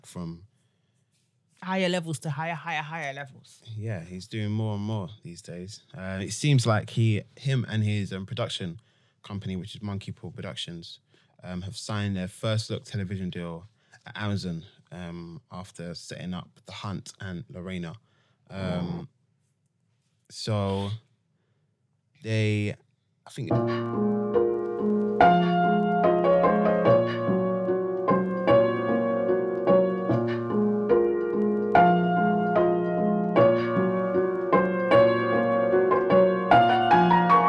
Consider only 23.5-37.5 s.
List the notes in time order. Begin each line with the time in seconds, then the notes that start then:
23.51 A#2
23.93 G#3
24.34 F4 A#4
24.79 G#3
25.21 F3 F5
25.64 G#3
26.03 F4 D#5
26.24 C#5
26.43 G#3 C5
26.65 D#5
26.85 A#2 C#5
27.27 F#3
27.68 F#4
28.08 F#3 C5
28.47 A#2 C#5
28.88 A#3
29.28 F#4
29.67 F#3 C#5
30.09 A#2
30.50 G#3
30.89 F4 A#4
31.33 G#3
31.75 F3 F5
32.16 G#3
32.56 F4 D#5
32.97 G#3
33.36 A#2 C#5
33.76 F#3
34.14 F#4
34.53 F#3 C5
34.91 A#2 C#5
35.32 A#3
35.72 F#4
35.91 C5
36.10 F#3 C#5
36.51 A#2 F5
36.69 F#5
36.91 F3 G#5
37.10 A#5
37.29 A#4 C#6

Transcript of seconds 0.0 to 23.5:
from Higher levels to higher, higher, higher levels. yeah, he's doing more and more these days. Uh, it seems like he, him, and his um, production company, which is Monkey Paw Productions, um, have signed their first look television deal at Amazon um, after setting up The Hunt and Lorena. Um, So they, I think